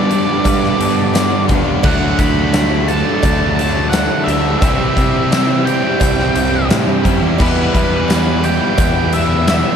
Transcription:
Already playing: overdriven electric guitar G2 D4, distorted electric guitar G2 D3 G3 B3 D4, picked electric bass G3, steel-string acoustic guitar G3 B3 A4, tonewheel organ B3 G4 A4 D5, lead electric guitar D5
0.10 distorted electric guitar G2 D3 G3 B3 D4 G4, muted overdriven electric guitar stroke, closed hi-hat
0.27 overdriven electric guitar G3 B3 D4
0.44 picked electric bass G2, steel-string acoustic guitar G3 B3 D4 A4, kick, closed hi-hat, cowbell
0.61 overdriven electric guitar G3 B3 D4, snare
0.78 picked electric bass G2, overdriven electric guitar D3 G3 B3, steel-string acoustic guitar A4, closed hi-hat
0.83 overdriven electric guitar D4
1.13 overdriven electric guitar G2 D3 G3 B3 D4, steel-string acoustic guitar A4, snare, closed hi-hat, tambourine, cowbell
1.31 overdriven electric guitar G3 B3 D4
1.48 picked electric bass D#2, distorted electric guitar G2, overdriven electric guitar D3 G3 B3 D4, steel-string acoustic guitar A4, kick, closed hi-hat
1.66 overdriven electric guitar G3 B3 D4
1.83 picked electric bass D2, overdriven electric guitar D3 F#3 A3 D4, distorted electric guitar D3 A3 D4, tonewheel organ D4 F#4 A4 E5, steel-string acoustic guitar E4, lead electric guitar F#5, kick, cowbell, crash
1.87 distorted electric guitar F#4
2.01 overdriven electric guitar F#3 A3 D4
2.17 picked electric bass D2, overdriven electric guitar D3 F#3 A3, steel-string acoustic guitar E4, lead electric guitar B5, kick, closed hi-hat
2.21 overdriven electric guitar D4
2.53 overdriven electric guitar D3 F#3 A3 D4, steel-string acoustic guitar E4, snare, closed hi-hat, tambourine, cowbell
2.88 distorted electric guitar D3 A3 D4 F#4, lead electric guitar A5, muted overdriven electric guitar stroke, closed hi-hat
3.07 overdriven electric guitar F#3 A3 D4
3.22 picked electric bass D2, steel-string acoustic guitar F#3 A3 D4 E4, kick, closed hi-hat, cowbell
3.40 overdriven electric guitar F#3 A3 D4
3.56 overdriven electric guitar D3 F#3 A3, steel-string acoustic guitar E4, lead electric guitar A5, closed hi-hat
3.60 overdriven electric guitar D4
3.90 overdriven electric guitar D3 F#3 A3, lead electric guitar F#5, snare, closed hi-hat, tambourine, cowbell
3.94 overdriven electric guitar D4, steel-string acoustic guitar E4
4.09 overdriven electric guitar F#3 A3 D4
4.24 picked electric bass D2, overdriven electric guitar D3 F#3, steel-string acoustic guitar E4, lead electric guitar E5
4.28 overdriven electric guitar A3 D4, closed hi-hat
4.44 overdriven electric guitar F#3 A3 D4
4.59 picked electric bass C2, overdriven electric guitar C3 G3, distorted electric guitar C3, steel-string acoustic guitar E3, tonewheel organ C4 E4 G4 E5, lead electric guitar E5, kick, closed hi-hat, cowbell
4.63 distorted electric guitar E3 G3 C4 G4, overdriven electric guitar C4 E4
4.79 overdriven electric guitar G3 C4 E4
4.96 overdriven electric guitar C3 G3 C4 E4, picked electric bass C3, kick, closed hi-hat
5.32 overdriven electric guitar C3 G3 C4 E4, steel-string acoustic guitar E3, snare, closed hi-hat, tambourine, cowbell
5.65 distorted electric guitar C3 E3 G3 C4 G4, lead electric guitar G5, muted overdriven electric guitar stroke, closed hi-hat
5.83 overdriven electric guitar G3 C4 E4
5.99 picked electric bass C2, steel-string acoustic guitar E3 G3 C4 E4, kick, closed hi-hat, cowbell
6.19 overdriven electric guitar G3 C4 E4, snare
6.35 picked electric bass C2, overdriven electric guitar C3 G3 C4 E4, closed hi-hat
6.69 picked electric bass A2, overdriven electric guitar C3 G3 C4 E4, steel-string acoustic guitar E3, snare, closed hi-hat, tambourine, cowbell
6.87 picked electric bass G2, overdriven electric guitar G3 C4 E4
7.03 picked electric bass F#2, overdriven electric guitar C3 G3 C4, distorted electric guitar E4, kick, closed hi-hat
7.08 overdriven electric guitar E4
7.22 picked electric bass E2, overdriven electric guitar G3 C4 E4
7.37 steel-string acoustic guitar E2 B2, distorted electric guitar E2 B2 E3 G3 B3, picked electric bass E2, overdriven electric guitar E3 G3, tonewheel organ B3 E4 G4 E5, kick, crash, cowbell
7.42 overdriven electric guitar B3 E4, distorted electric guitar G4, lead electric guitar B4
7.58 overdriven electric guitar G3 B3 E4
7.74 picked electric bass E2, overdriven electric guitar E3 G3 B3, lead electric guitar B4, kick, closed hi-hat
7.78 overdriven electric guitar E4
8.08 steel-string acoustic guitar E2 B2, overdriven electric guitar E3 G3 B3, snare, closed hi-hat, tambourine, cowbell
8.13 overdriven electric guitar E4
8.42 distorted electric guitar E2 B2 E3 G3 B3 G4, lead electric guitar G5, muted overdriven electric guitar stroke, closed hi-hat
8.61 overdriven electric guitar G3 B3 E4
8.78 picked electric bass E2, steel-string acoustic guitar E3 G3 B3, lead electric guitar G5, kick, closed hi-hat, cowbell
8.82 steel-string acoustic guitar E4
8.96 overdriven electric guitar G3 B3 E4
9.13 overdriven electric guitar E3 G3 B3 E4, lead electric guitar E5, closed hi-hat
9.47 steel-string acoustic guitar E2 B2, overdriven electric guitar E3 G3 B3, lead electric guitar E5, snare, closed hi-hat, tambourine, cowbell
9.52 overdriven electric guitar E4
9.66 overdriven electric guitar G3 B3 E4

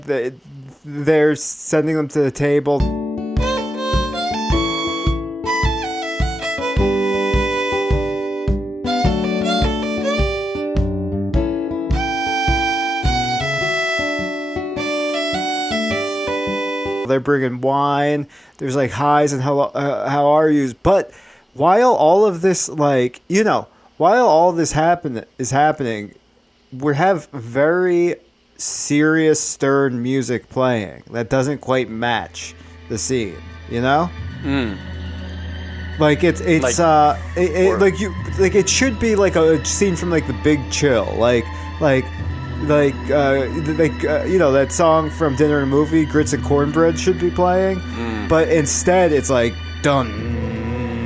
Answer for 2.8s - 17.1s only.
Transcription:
Already playing: steel-string acoustic guitar A3 D4 F#4
2.80 steel-string acoustic guitar F#3, kick
3.18 steel-string acoustic guitar F#4
3.37 steel-string acoustic guitar A2 D4, fiddle C5, kick
3.57 fiddle A4
3.76 fiddle C5
3.93 steel-string acoustic guitar F#3, kick
4.14 fiddle F5
4.31 steel-string acoustic guitar A3, fiddle A5
4.50 steel-string acoustic guitar A2 E3 C#4 E4, fiddle C#6, kick
4.54 steel-string acoustic guitar A4
4.87 steel-string acoustic guitar E4
5.07 steel-string acoustic guitar E3, kick
5.44 steel-string acoustic guitar A4, fiddle B5
5.63 steel-string acoustic guitar A2 E4, fiddle A5, kick
5.84 fiddle F#5
6.02 fiddle E5
6.20 steel-string acoustic guitar E3, fiddle F#5, kick
6.41 fiddle E5
6.58 steel-string acoustic guitar C#4, fiddle B4
6.77 steel-string acoustic guitar G2 G3 B3 D4, fiddle B4, kick
6.81 steel-string acoustic guitar G4
7.14 steel-string acoustic guitar D4
7.34 steel-string acoustic guitar G3, kick
7.72 steel-string acoustic guitar G4
7.91 steel-string acoustic guitar D3 D4, kick
8.48 steel-string acoustic guitar G3, kick
8.84 steel-string acoustic guitar B3, fiddle F5
9.04 steel-string acoustic guitar D3 F#3 A3 D4 F#4, fiddle A4, kick
9.24 fiddle D5
9.41 steel-string acoustic guitar D4, fiddle F5
9.61 steel-string acoustic guitar F#3, fiddle A4, kick
9.83 fiddle D5
9.98 steel-string acoustic guitar F#4
10.02 fiddle D5
10.18 steel-string acoustic guitar G2 G4, kick
10.55 steel-string acoustic guitar D4
10.75 steel-string acoustic guitar F#2, kick
11.12 steel-string acoustic guitar G2
11.33 steel-string acoustic guitar A2 E3 C#4 E4 A4, kick
11.71 steel-string acoustic guitar E4
11.90 steel-string acoustic guitar E3, fiddle G5, kick
12.27 steel-string acoustic guitar A4
12.47 steel-string acoustic guitar A2 E4, kick
13.03 steel-string acoustic guitar B2, fiddle F#5, kick
13.40 steel-string acoustic guitar C#3, fiddle E5
13.61 steel-string acoustic guitar D3 F#4
13.99 steel-string acoustic guitar D4
14.19 steel-string acoustic guitar F#3
14.56 steel-string acoustic guitar F#4
14.76 steel-string acoustic guitar A2 D4, fiddle D5
15.14 fiddle E5
15.33 steel-string acoustic guitar F#3, fiddle F#5
15.71 steel-string acoustic guitar A3, fiddle E5
15.90 steel-string acoustic guitar G2 G4, fiddle D5
16.27 steel-string acoustic guitar D4, fiddle B4
16.47 steel-string acoustic guitar G3
16.86 steel-string acoustic guitar G4

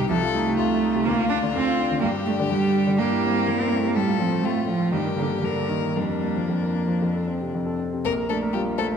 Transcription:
Already playing: grand piano C2 D#4 G4
0.00 grand piano G2
0.09 grand piano C2, cello F3, violin A4
0.22 grand piano F4
0.34 cello A3, grand piano D#4
0.47 grand piano C3
0.57 grand piano C2, violin F4
0.71 grand piano F4
0.83 grand piano D#4
0.95 grand piano C3
1.05 grand piano D2, cello A#3, violin F4
1.18 grand piano F4
1.29 cello D4, grand piano D4
1.43 grand piano D3
1.54 grand piano D2, cello C4
1.67 grand piano F4
1.78 grand piano D4
1.91 grand piano D3
2.01 grand piano G2, cello A#3, violin G4
2.15 grand piano G4
2.26 cello A3, grand piano D4
2.40 grand piano D3
2.50 grand piano G2, cello G3
2.63 grand piano G4
2.75 grand piano D4
2.87 grand piano D3
2.98 grand piano G2, cello A#3, violin G4
3.11 grand piano E4
3.23 grand piano C4
3.35 grand piano G3
3.47 grand piano G2, violin A#4
3.60 cello C4, grand piano E4
3.68 cello A#3, grand piano C4
3.77 cello A3
3.84 grand piano G3, cello A#3
3.95 grand piano A2, cello G3, violin A4
4.07 grand piano F4
4.20 cello F3, grand piano C4
4.32 grand piano A3
4.43 grand piano A2, cello A3, violin F4
4.55 grand piano F4
4.68 cello F3, grand piano C4
4.80 grand piano A3
4.92 grand piano G2, cello D#3, violin G4
5.05 grand piano A#4
5.17 cello D3, grand piano A#3
5.31 grand piano G3
5.43 grand piano G2, cello D3, violin A#4
5.56 grand piano A#4
5.69 cello D#3, grand piano A#3
5.83 grand piano G3
5.95 grand piano F2, cello G3, violin D4
6.09 grand piano A#4
6.23 grand piano A#3
6.36 grand piano F3
6.47 grand piano F2, cello F3
6.62 grand piano A#4
6.75 grand piano A#3
6.88 grand piano F3
7.02 grand piano F2
7.14 grand piano A4
7.27 grand piano C4
7.41 grand piano C3
7.54 grand piano F2
7.66 grand piano A4
7.79 grand piano C4
7.93 grand piano C3
8.05 grand piano A#1, cello A#3, violin A#4
8.17 grand piano A#4
8.29 cello A3, grand piano D4, violin A4
8.42 grand piano A#4
8.53 cello G3, grand piano F4, violin G4
8.67 grand piano A#4
8.78 cello A3, violin A4, grand piano C5
8.90 grand piano A#4

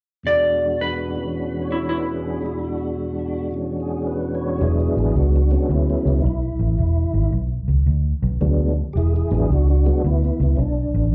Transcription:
0.23 tonewheel organ E2 B2 G#3 D4, electric slide guitar D5
0.28 tonewheel organ F#4
0.81 electric slide guitar B4
1.15 tonewheel organ B2 E3 C#4
1.62 tonewheel organ C#5
1.72 electric slide guitar E4
1.89 electric slide guitar E4, tonewheel organ B4
2.16 tonewheel organ G#4
2.41 tonewheel organ E2 B2 G#3 D4
2.46 tonewheel organ F#4
3.51 tonewheel organ B2 E3 C#4
3.80 tonewheel organ G#4
4.07 tonewheel organ B4
4.35 tonewheel organ C#5
4.58 fingered electric bass E1, tonewheel organ F#3 G#3 B3 D4 G4
4.63 tonewheel organ E4 G#4
4.80 tonewheel organ E4 G#4
4.97 fingered electric bass A1, tonewheel organ E4 G#4
5.15 fingered electric bass C#2, tonewheel organ D4 F#4
5.35 tonewheel organ D4 F#4
5.51 tonewheel organ F#3 G#3 B3 C#4 D4 F#4
5.69 fingered electric bass D2, tonewheel organ B3 E4
5.89 tonewheel organ B3 E4
6.05 fingered electric bass C#2, tonewheel organ B3 E4
6.22 fingered electric bass B1, tonewheel organ D#4
6.27 tonewheel organ E4
6.59 fingered electric bass A1
6.78 fingered electric bass E1
7.14 fingered electric bass G#1
7.32 fingered electric bass B1
7.68 fingered electric bass C#2
7.86 fingered electric bass D2
8.22 fingered electric bass B1
8.41 fingered electric bass D2, tonewheel organ F#3 G#3 B3 D4
8.93 fingered electric bass E1, tonewheel organ E4 G4
8.98 tonewheel organ G#4
9.16 tonewheel organ E4 G#4
9.31 fingered electric bass A1, tonewheel organ F#3 G#3 B3 D4 E4 G#4
9.50 fingered electric bass C#2, tonewheel organ D4 F#4
9.70 tonewheel organ D4 F#4
9.86 tonewheel organ F#3 G#3 B3 D4 F#4
10.04 fingered electric bass D2, tonewheel organ B3 E4
10.24 tonewheel organ B3 E4
10.40 fingered electric bass C#2, tonewheel organ B3 E4
10.57 fingered electric bass B1, tonewheel organ C#4
10.61 tonewheel organ D4
10.94 fingered electric bass A1

